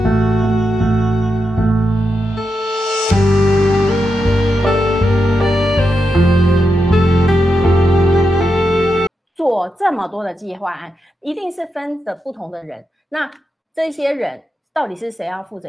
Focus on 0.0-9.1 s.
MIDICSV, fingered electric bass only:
0, 0, Header, 1, 2, 480
1, 0, Start_track
1, 0, Tempo, 764331
1, 31, Time_signature, 4, 2, 24, 8
1, 2912, Tempo, 750939
1, 5747, End_track
2, 0, Start_track
2, 0, Title_t, "Fingered electric bass"
2, 0, Program_c, 0, 33
2, 25, Note_on_c, 0, 33, 83
2, 481, Note_off_c, 0, 33, 0
2, 505, Note_on_c, 0, 33, 67
2, 963, Note_off_c, 0, 33, 0
2, 988, Note_on_c, 0, 33, 79
2, 1447, Note_off_c, 0, 33, 0
2, 1951, Note_on_c, 0, 31, 105
2, 2646, Note_off_c, 0, 31, 0
2, 2668, Note_on_c, 0, 31, 82
2, 3126, Note_off_c, 0, 31, 0
2, 3149, Note_on_c, 0, 31, 98
2, 3609, Note_off_c, 0, 31, 0
2, 3637, Note_on_c, 0, 31, 87
2, 3861, Note_off_c, 0, 31, 0
2, 3878, Note_on_c, 0, 29, 102
2, 4332, Note_off_c, 0, 29, 0
2, 4359, Note_on_c, 0, 29, 92
2, 4808, Note_off_c, 0, 29, 0
2, 4834, Note_on_c, 0, 29, 94
2, 5747, Note_off_c, 0, 29, 0
2, 5747, End_track
0, 0, End_of_file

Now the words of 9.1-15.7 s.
做这么多的计划案，一定是分的不同的人。那这些人到底是谁要负责？